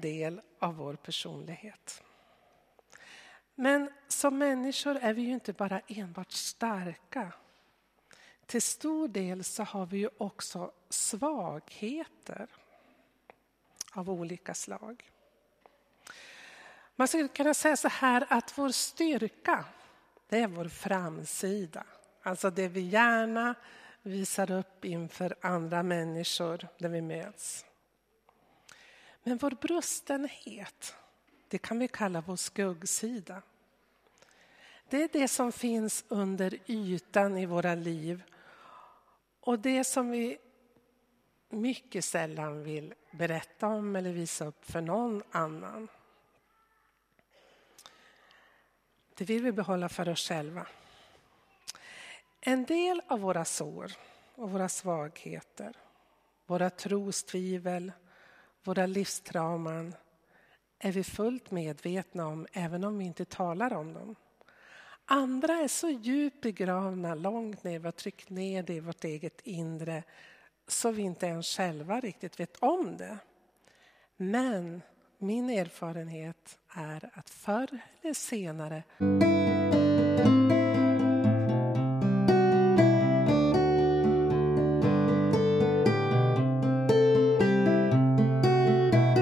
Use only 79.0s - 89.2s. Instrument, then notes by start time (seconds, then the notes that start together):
steel-string acoustic guitar
Already playing: G2 D3 B3
79.21 E4
79.47 B3
79.71 D3 D4
79.98 B3
80.17 B3
80.23 A2 C4
80.50 E4
80.74 C4
80.99 C4
81.24 A2
81.49 B2
81.75 C3
82.01 G3
82.28 F#4
82.52 G3
82.76 B2 E4
83.01 C3
83.26 D2 D4
83.54 F#4
83.78 D4
84.04 A3
84.30 D3
84.57 D4
84.82 G2 D3 B3 D4
85.08 B3
85.33 A4
85.60 B3
85.85 A2 G4
86.11 B2
86.36 C3
86.62 C4
86.89 A4
87.15 C4
87.39 G3 G4
87.66 E4
87.91 C3
88.18 A3
88.43 F#4
88.67 A3
88.92 B2 E4
89.16 C3 F#4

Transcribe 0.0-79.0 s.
del av vår personlighet. Men som människor är vi ju inte bara enbart starka. Till stor del så har vi ju också svagheter av olika slag. Man skulle kunna säga så här att vår styrka, det är vår framsida. Alltså det vi gärna visar upp inför andra människor när vi möts. Men vår brustenhet, det kan vi kalla vår skuggsida. Det är det som finns under ytan i våra liv och det som vi mycket sällan vill berätta om eller visa upp för någon annan. Det vill vi behålla för oss själva. En del av våra sår och våra svagheter, våra trostvivel, våra livstrauman är vi fullt medvetna om även om vi inte talar om dem. Andra är så djupt begravna långt ner, vi har tryckt ner det i vårt eget inre så vi inte ens själva riktigt vet om det. Men min erfarenhet är att förr eller senare